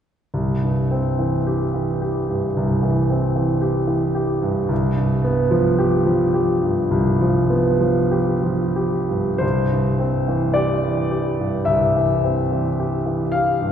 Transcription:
0.34 2.52 C2 soft
0.62 1.08 G2 soft
0.91 1.36 C4 soft
1.19 1.63 E3 soft
1.47 1.90 G4 soft
1.74 2.18 E3 soft
2.02 2.45 G4 soft
2.29 2.73 G2 soft
2.57 4.67 C2 soft
2.83 3.26 E3 soft
3.10 3.52 C4 soft
3.36 3.78 E3 soft
3.61 4.05 G4 soft
3.87 4.31 E3 soft
4.15 4.59 G4 soft
4.42 4.70 G2 soft
4.69 6.87 C2 soft
4.97 5.41 G2 soft
5.24 5.69 B3 soft
5.51 5.96 F3 soft
5.79 6.24 G4 soft
6.06 6.51 F3 soft
6.34 6.80 G4 soft
6.63 7.09 G2 soft
6.91 9.38 C2 soft
7.21 7.69 F3 soft
7.50 8.00 B3 soft
7.80 8.31 F3 soft
8.11 8.64 G4 soft
8.43 8.97 F3 soft
8.76 9.29 G4 soft
9.09 9.41 G2 soft
9.38 11.64 C2 soft
9.38 10.54 C5 medium
9.71 10.17 G2 soft
9.99 10.44 C4 soft
10.28 10.72 E3 soft
10.54 11.00 G4 soft
10.54 11.67 D5 medium
10.83 11.28 E3 soft
11.11 11.57 G4 soft
11.39 11.85 G2 soft
11.65 13.72 C2 soft
11.65 13.32 E5 medium
11.96 12.41 E3 soft
12.24 12.68 C4 soft
12.52 12.96 E3 soft
12.79 13.23 G4 soft
13.06 13.50 E3 soft
13.32 13.72 G4 soft
13.32 13.72 F5 medium
13.61 13.72 G2 soft

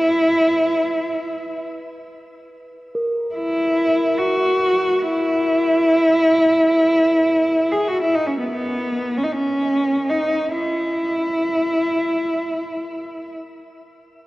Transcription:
0.00 1.63 E4 medium
0.00 4.09 B4 medium
2.95 11.49 A#4 soft
3.35 4.20 E4 medium
4.18 5.04 F#4 medium
5.03 7.73 E4 medium
7.72 7.89 G#4 medium
7.88 8.01 F#4 medium
8.02 8.16 E4 medium
8.15 8.28 D#4 medium
8.27 8.37 C#4 medium
8.40 8.51 B3 medium
8.51 9.19 B3 medium
9.17 9.25 C#4 medium
9.24 9.34 D#4 medium
9.32 10.11 C#4 medium
10.09 10.53 D#4 medium
10.51 13.31 E4 medium

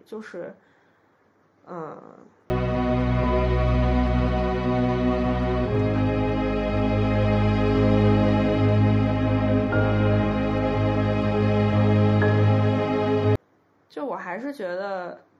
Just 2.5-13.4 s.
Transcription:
2.50 5.69 B1 soft
2.50 2.73 B2 soft
2.50 5.69 B2 soft
2.50 4.61 B3 soft
2.50 5.70 B3 soft
2.50 5.69 F#4 soft
2.50 5.70 D#5 soft
2.74 3.22 B2 soft
3.22 3.72 B2 soft
3.22 6.19 B5 soft
3.74 4.22 B2 medium
4.23 5.23 B2 soft
4.73 5.78 B3 soft
5.24 5.78 B2 soft
5.73 9.71 G#1 soft
5.73 9.71 G#2 soft
5.73 6.22 G#2 medium
5.73 9.68 C4 soft
5.73 9.71 G#4 soft
5.73 9.68 D#5 soft
6.24 6.73 G#2 soft
6.74 7.23 G#2 soft
7.24 7.73 G#2 soft
7.74 8.23 G#2 medium
8.24 9.22 G#2 soft
8.74 12.64 G#3 soft
9.24 9.72 G#2 soft
9.72 13.36 G#1 soft
9.72 13.36 G#2 soft
9.72 10.21 G#2 medium
9.72 13.36 C4 soft
9.72 13.36 G#4 soft
9.72 13.36 D#5 soft
9.72 12.68 F6 soft
10.23 10.71 G#2 soft
10.73 11.21 G#2 soft
11.23 11.71 G#2 soft
11.72 12.21 G#2 medium
12.22 13.22 G#2 soft
12.22 13.36 G#6 soft
12.73 13.36 G#3 soft
13.23 13.36 G#2 soft

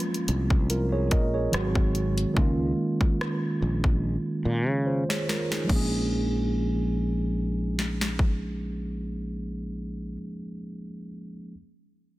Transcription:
0.00 1.48 F3 medium
0.00 1.49 G#3 medium
0.00 1.50 A#3 medium
0.00 1.47 C#4 medium
0.00 0.70 F4 medium
0.00 closed hi-hat medium
0.14 closed hi-hat medium
0.28 1.12 C2 medium
0.28 closed hi-hat medium
0.50 kick medium
0.70 0.91 F4 medium
0.70 0.91 A#4 medium
0.70 closed hi-hat medium
0.92 1.11 G#4 medium
0.92 1.10 C#5 medium
1.11 1.47 A#1 medium
1.11 1.33 A#4 medium
1.11 1.33 D#5 medium
1.11 kick loud
1.11 closed hi-hat medium
1.34 1.74 G#4 medium
1.34 1.73 C#5 medium
1.52 2.24 G#1 medium
1.52 2.33 D#3 medium
1.52 2.36 F#3 medium
1.52 2.34 G#3 medium
1.52 2.37 C4 medium
1.52 cross-stick loud
1.52 closed hi-hat medium
1.75 kick medium
1.95 closed hi-hat medium
2.18 closed hi-hat soft
2.34 2.72 C#2 loud
2.34 4.81 D#3 medium
2.34 4.82 G#3 medium
2.34 4.82 A#3 medium
2.34 kick loud
2.38 4.83 C#4 medium
2.38 4.42 F4 medium
3.01 kick medium
3.21 cross-stick loud
3.62 4.16 A#1 medium
3.84 kick medium
4.45 4.68 A#2 medium
4.68 5.03 C#3 medium
4.86 5.08 F4 soft
4.86 5.08 C5 medium
5.09 5.27 G#4 medium
5.09 5.27 C#5 medium
5.09 snare medium
5.28 5.50 F4 medium
5.28 5.49 A#4 medium
5.28 snare medium
5.51 5.90 D#4 soft
5.51 5.74 G#4 medium
5.51 snare medium
5.64 10.10 F3 medium
5.64 10.13 G#3 medium
5.69 10.16 A#1 medium
5.69 10.16 A#3 medium
5.69 10.19 C#4 medium
5.69 kick medium
5.69 crash medium
5.75 10.21 G#4 medium
7.79 snare medium
8.01 snare medium
8.19 kick medium

